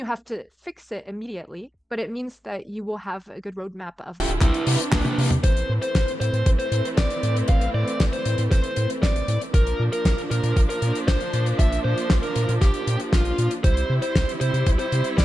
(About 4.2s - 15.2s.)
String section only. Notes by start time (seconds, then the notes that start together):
Already playing: D3 D4 E4 F4 A4
4.41 E3 C4 D4
5.44 E3 A3 C4
9.54 F3 A#3 D4
13.65 G3 C4 E4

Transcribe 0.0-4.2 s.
you have to fix it immediately, but it means that you will have a good roadmap of